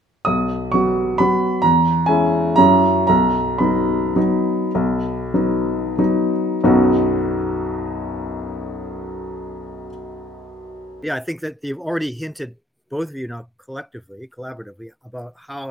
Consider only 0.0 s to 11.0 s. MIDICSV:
0, 0, Header, 1, 2, 480
1, 0, Start_track
1, 0, Key_signature, 5, "major"
1, 0, Tempo, 463320
1, 274, Time_signature, 3, 2, 24, 8
1, 2671, Tempo, 526778
1, 4111, Tempo, 587659
1, 5071, Tempo, 641026
1, 7471, Tempo, 614125
1, 9415, End_track
2, 0, Start_track
2, 0, Title_t, "Upright piano"
2, 0, Program_c, 0, 0
2, 257, Note_on_c, 0, 87, 73
2, 277, Note_on_c, 0, 35, 46
2, 482, Control_c, 0, 64, 127
2, 741, Note_on_c, 0, 85, 60
2, 749, Note_off_c, 0, 35, 0
2, 754, Note_off_c, 0, 87, 0
2, 766, Note_on_c, 0, 54, 31
2, 766, Note_on_c, 0, 59, 33
2, 774, Note_on_c, 0, 66, 37
2, 1206, Note_off_c, 0, 54, 0
2, 1207, Note_off_c, 0, 59, 0
2, 1211, Note_off_c, 0, 66, 0
2, 1225, Note_on_c, 0, 83, 75
2, 1236, Note_off_c, 0, 85, 0
2, 1244, Note_on_c, 0, 54, 37
2, 1252, Note_on_c, 0, 66, 43
2, 1253, Note_on_c, 0, 59, 36
2, 1257, Control_c, 0, 64, 0
2, 1670, Note_off_c, 0, 54, 0
2, 1674, Note_off_c, 0, 59, 0
2, 1674, Note_off_c, 0, 66, 0
2, 1676, Note_on_c, 0, 82, 79
2, 1698, Note_on_c, 0, 40, 56
2, 1701, Note_off_c, 0, 83, 0
2, 1891, Control_c, 0, 64, 127
2, 2137, Note_on_c, 0, 80, 74
2, 2148, Note_off_c, 0, 40, 0
2, 2150, Note_off_c, 0, 82, 0
2, 2159, Note_on_c, 0, 56, 43
2, 2161, Note_on_c, 0, 61, 39
2, 2166, Note_on_c, 0, 64, 48
2, 2625, Note_off_c, 0, 56, 0
2, 2625, Note_off_c, 0, 61, 0
2, 2628, Note_off_c, 0, 64, 0
2, 2649, Note_on_c, 0, 82, 86
2, 2655, Note_off_c, 0, 80, 0
2, 2669, Note_on_c, 0, 54, 49
2, 2671, Note_on_c, 0, 42, 61
2, 2675, Note_on_c, 0, 61, 46
2, 2679, Note_on_c, 0, 64, 46
2, 2686, Control_c, 0, 64, 0
2, 2884, Control_c, 0, 64, 127
2, 3101, Note_off_c, 0, 54, 0
2, 3103, Note_off_c, 0, 61, 0
2, 3105, Note_off_c, 0, 64, 0
2, 3106, Note_off_c, 0, 82, 0
2, 3119, Note_on_c, 0, 82, 77
2, 3124, Note_off_c, 0, 42, 0
2, 3138, Note_on_c, 0, 35, 57
2, 3146, Control_c, 0, 64, 0
2, 3305, Control_c, 0, 64, 127
2, 3588, Note_on_c, 0, 83, 54
2, 3594, Note_off_c, 0, 35, 0
2, 3599, Note_off_c, 0, 82, 0
2, 3605, Note_on_c, 0, 54, 34
2, 3610, Note_on_c, 0, 59, 39
2, 3614, Note_on_c, 0, 63, 40
2, 4074, Note_off_c, 0, 54, 0
2, 4076, Note_off_c, 0, 59, 0
2, 4078, Note_off_c, 0, 63, 0
2, 4112, Note_on_c, 0, 54, 40
2, 4115, Note_on_c, 0, 59, 41
2, 4119, Note_on_c, 0, 63, 44
2, 4126, Control_c, 0, 64, 0
2, 4555, Note_off_c, 0, 54, 0
2, 4556, Note_off_c, 0, 59, 0
2, 4558, Note_off_c, 0, 63, 0
2, 4593, Note_on_c, 0, 35, 54
2, 4782, Control_c, 0, 64, 127
2, 5059, Note_off_c, 0, 35, 0
2, 5075, Note_on_c, 0, 54, 35
2, 5078, Note_on_c, 0, 59, 37
2, 5080, Note_on_c, 0, 63, 38
2, 5530, Note_off_c, 0, 54, 0
2, 5531, Note_off_c, 0, 59, 0
2, 5532, Note_off_c, 0, 63, 0
2, 5559, Note_on_c, 0, 54, 42
2, 5560, Note_on_c, 0, 59, 42
2, 5561, Note_on_c, 0, 63, 48
2, 5571, Control_c, 0, 64, 0
2, 5801, Note_off_c, 0, 83, 0
2, 6017, Note_off_c, 0, 54, 0
2, 6018, Note_off_c, 0, 59, 0
2, 6018, Note_off_c, 0, 63, 0
2, 6046, Note_on_c, 0, 42, 50
2, 6047, Note_on_c, 0, 35, 60
2, 6050, Note_on_c, 0, 54, 52
2, 6052, Note_on_c, 0, 59, 51
2, 6054, Note_on_c, 0, 63, 52
2, 6054, Note_on_c, 0, 66, 50
2, 6246, Control_c, 0, 64, 127
2, 8507, Note_off_c, 0, 42, 0
2, 8508, Note_off_c, 0, 35, 0
2, 8511, Note_off_c, 0, 54, 0
2, 8513, Note_off_c, 0, 59, 0
2, 8515, Note_off_c, 0, 63, 0
2, 8515, Note_off_c, 0, 66, 0
2, 9415, End_track
0, 0, End_of_file